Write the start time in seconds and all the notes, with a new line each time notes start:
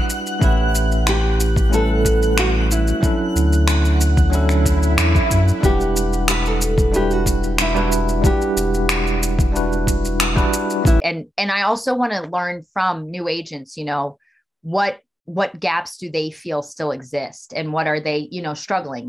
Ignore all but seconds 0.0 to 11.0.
Already playing: G3 D4 E4 F#4 B4 F#5 F#6
0.10 shaker
0.27 shaker
0.39 A1 A3 C#4 E4 G4, kick, shaker
0.44 B4
0.75 shaker
0.92 shaker
1.07 G4, finger snap, shaker
1.40 shaker
1.56 kick, shaker
1.70 G3 A3 C#4 E4, shaker
1.74 A4 B4
2.05 kick, shaker
2.23 shaker
2.38 F#4, finger snap, shaker
2.71 E4, shaker
2.88 shaker
3.01 F#3 C#4 D4 E4, kick, shaker
3.05 A4
3.35 D2, shaker
3.53 shaker
3.68 finger snap, shaker
3.85 shaker
4.01 shaker
4.17 kick, shaker
4.30 F#3 C#4 D4 E4, swell, shaker
4.35 A4
4.49 finger snap, shaker
4.66 kick, shaker
4.83 shaker
4.98 E2, finger snap, shaker
5.15 kick, shaker
5.31 F#2, kick, shaker
5.48 shaker
5.61 E1 G3 D4 E4 G4 F#5, kick, shaker
5.66 B4
5.81 shaker
5.96 shaker
6.13 shaker
6.28 B4, finger snap, shaker
6.46 A4, shaker
6.61 shaker
6.78 kick, shaker
6.91 G3 D4 E4 F#4, shaker
6.96 G4 B4
7.11 F#4, shaker
7.26 kick, shaker
7.44 shaker
7.58 E4, finger snap, shaker
7.74 G3 D4 E4 F#4 B4, shaker
7.92 shaker
8.09 shaker
8.22 G3 D4 E4 F#5, kick, shaker
8.26 G4 B4
8.41 shaker
8.56 E1, shaker
8.74 shaker
8.89 finger snap, shaker
9.07 shaker
9.23 shaker
9.39 kick, shaker
9.52 G3 D4 E4 F#4, shaker
9.57 B4
9.73 shaker
9.87 kick, shaker
10.05 shaker
10.20 finger snap, shaker
10.35 G3 D4 E4 F#4 B4, kick, shaker
10.53 shaker
10.70 shaker
10.83 A1 A3 C#4 E4 G4, kick, shaker
10.87 E4 B4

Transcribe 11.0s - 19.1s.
And and I also want to learn from new agents, you know, what what gaps do they feel still exist and what are they, you know, struggling